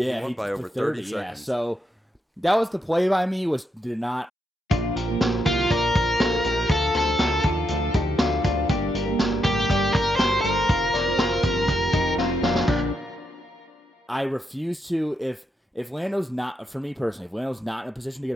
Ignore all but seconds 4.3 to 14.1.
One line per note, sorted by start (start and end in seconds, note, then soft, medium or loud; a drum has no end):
4.70 4.91 A#1 medium
4.70 5.08 F3 medium
4.70 5.09 A#3 medium
4.70 4.96 D4 medium
4.70 4.96 F4 medium
4.70 5.08 F4 medium
4.70 5.07 A#4 medium
4.70 kick medium
4.70 closed hi-hat medium
4.96 5.16 A#1 medium
4.96 5.43 G4 medium
4.96 5.43 A#4 medium
4.96 closed hi-hat medium
5.08 5.45 F3 soft
5.08 5.45 A#3 soft
5.08 5.45 F4 soft
5.08 5.46 A#4 medium
5.21 5.41 A#1 medium
5.21 snare medium
5.21 closed hi-hat medium
5.45 5.66 C2 medium
5.45 5.70 A#2 medium
5.45 5.70 D3 medium
5.45 5.68 F3 medium
5.45 5.70 A#3 medium
5.45 5.72 F4 medium
5.45 5.70 F4 medium
5.45 5.71 G4 medium
5.45 5.70 A#4 medium
5.45 5.71 A#4 medium
5.45 kick medium
5.45 closed hi-hat medium
5.69 5.91 A#1 medium
5.69 5.93 F3 medium
5.69 5.95 A#3 soft
5.69 6.18 A#4 medium
5.69 6.17 D5 medium
5.69 kick medium
5.69 closed hi-hat medium
5.94 6.16 A#1 medium
5.94 6.44 F3 soft
5.94 6.46 F4 medium
5.94 kick medium
5.94 closed hi-hat medium
6.20 6.40 A#1 medium
6.20 6.45 F4 medium
6.20 6.44 A4 medium
6.20 snare loud
6.20 closed hi-hat medium
6.44 6.65 A#1 loud
6.44 6.68 F3 medium
6.44 6.70 A#3 medium
6.44 6.70 F4 medium
6.44 6.70 G4 soft
6.44 6.69 A#4 medium
6.44 6.71 A#4 medium
6.44 closed hi-hat medium
6.69 6.90 D2 loud
6.69 7.07 F3 medium
6.69 7.08 D4 medium
6.69 6.95 F4 medium
6.69 7.06 F4 medium
6.69 6.94 A4 medium
6.69 7.05 A4 medium
6.69 kick loud
6.69 closed hi-hat medium
6.95 7.15 D2 medium
6.95 7.20 A4 medium
6.95 7.19 C5 medium
6.95 snare soft
6.95 closed hi-hat medium
7.06 7.44 D4 soft
7.06 7.44 F4 soft
7.06 7.44 A4 soft
7.19 7.40 D2 loud
7.19 7.44 F4 medium
7.19 7.44 A#4 medium
7.19 snare medium
7.19 closed hi-hat medium
7.43 7.65 D#2 medium
7.43 7.69 D3 medium
7.43 7.68 F3 medium
7.43 7.69 D4 medium
7.43 7.70 F4 medium
7.43 7.92 F4 medium
7.43 7.92 A4 medium
7.43 7.71 A4 medium
7.43 kick medium
7.43 closed hi-hat medium
7.68 7.90 D2 loud
7.68 7.93 F3 medium
7.68 7.94 D4 medium
7.68 7.95 F4 medium
7.68 closed hi-hat medium
7.72 7.96 A4 medium
7.94 8.15 D2 loud
7.94 8.42 F3 medium
7.94 8.44 D4 medium
7.94 8.20 D#4 medium
7.94 8.45 F4 medium
7.94 8.19 G4 medium
7.94 8.45 A4 medium
7.94 kick medium
7.94 closed hi-hat medium
8.18 8.40 D2 medium
8.18 8.45 D4 medium
8.18 8.43 F4 medium
8.18 snare loud
8.18 closed hi-hat medium
8.43 8.65 D2 loud
8.43 8.68 F3 medium
8.43 8.69 D4 medium
8.43 8.70 D4 medium
8.43 8.70 F4 medium
8.43 8.71 A4 medium
8.43 kick medium
8.43 closed hi-hat medium
8.68 8.90 G1 loud
8.68 9.06 G3 medium
8.68 9.07 A#3 medium
8.68 9.06 D4 medium
8.68 8.95 D4 medium
8.68 8.95 G4 medium
8.68 9.04 A#4 medium
8.68 kick medium
8.68 closed hi-hat medium
8.95 9.15 G1 medium
8.95 9.42 G4 medium
8.95 9.42 A#4 medium
8.95 closed hi-hat medium
9.06 9.44 A#3 medium
9.06 9.45 D4 medium
9.06 9.44 A#4 medium
9.10 9.44 G3 soft
9.19 9.40 G1 medium
9.19 snare loud
9.19 closed hi-hat medium
9.44 9.65 A1 medium
9.44 9.69 G2 medium
9.44 9.69 D3 medium
9.44 9.67 G3 medium
9.44 9.69 A#3 medium
9.44 9.70 D4 medium
9.44 9.70 G4 medium
9.44 9.70 A#4 medium
9.44 kick medium
9.44 closed hi-hat medium
9.68 9.90 G1 medium
9.68 9.93 G3 medium
9.68 9.94 A#3 medium
9.68 9.95 D4 medium
9.68 10.17 A#4 medium
9.68 10.17 D5 medium
9.68 kick medium
9.68 closed hi-hat medium
9.72 9.96 A#4 medium
9.93 10.15 G1 medium
9.93 10.42 G3 medium
9.93 10.44 A#3 medium
9.93 10.45 D4 medium
9.93 10.16 A#4 medium
9.93 kick medium
9.93 closed hi-hat medium
9.98 10.47 A#4 medium
10.16 10.39 G1 medium
10.16 10.41 C5 loud
10.16 snare loud
10.16 closed hi-hat medium
10.20 10.45 G4 medium
10.20 10.45 A#4 medium
10.41 10.64 G1 medium
10.41 10.68 G3 medium
10.41 10.69 A#3 medium
10.41 10.69 A4 soft
10.41 12.13 A#4 medium
10.41 10.69 C5 medium
10.41 closed hi-hat medium
10.46 10.70 D4 medium
10.46 10.70 A#4 medium
10.68 10.90 F1 loud
10.68 11.06 F3 soft
10.68 11.07 C4 medium
10.68 10.94 F4 medium
10.68 11.06 F4 medium
10.68 10.93 A#4 medium
10.68 kick loud
10.68 closed hi-hat medium
10.93 11.14 F1 medium
10.93 11.19 A#4 medium
10.93 11.19 D5 medium
10.93 snare soft
10.93 closed hi-hat medium
11.06 11.43 C4 soft
11.06 11.44 F4 medium
11.06 11.44 A#4 medium
11.18 11.39 F1 medium
11.18 11.44 F4 medium
11.18 11.43 C5 medium
11.18 snare loud
11.18 closed hi-hat medium
11.43 11.70 G1 medium
11.43 11.68 F3 medium
11.43 11.69 C4 medium
11.43 11.70 F4 medium
11.43 11.91 G4 medium
11.43 11.91 A#4 medium
11.43 11.70 A#4 medium
11.43 kick medium
11.43 closed hi-hat medium
11.68 11.89 F1 loud
11.68 11.93 F3 medium
11.68 11.95 C4 medium
11.68 11.95 F4 medium
11.68 kick medium
11.68 closed hi-hat medium
11.72 11.95 A#4 medium
11.93 12.14 F1 medium
11.93 12.42 F3 medium
11.93 12.42 C4 medium
11.93 12.19 D#4 soft
11.93 12.44 F4 medium
11.93 12.18 G4 medium
11.93 kick medium
11.93 closed hi-hat medium
11.97 12.45 A#4 medium
12.17 12.38 F1 medium
12.17 12.44 C4 medium
12.17 12.42 F4 medium
12.17 snare soft
12.42 12.63 F1 medium
12.42 12.68 F3 medium
12.42 12.68 C4 medium
12.42 12.67 D4 medium
12.42 12.68 F4 medium
12.42 12.69 F4 medium
12.42 12.69 A#4 medium
12.42 snare medium
12.55 snare medium
12.68 12.91 A#1 medium
12.68 12.88 A#2 medium
12.68 12.88 D3 medium
12.68 12.89 F3 medium
12.68 12.89 A#3 medium
12.68 12.91 D4 medium
12.68 12.89 D4 medium
12.68 12.89 A#4 medium
12.68 kick medium
12.68 crash medium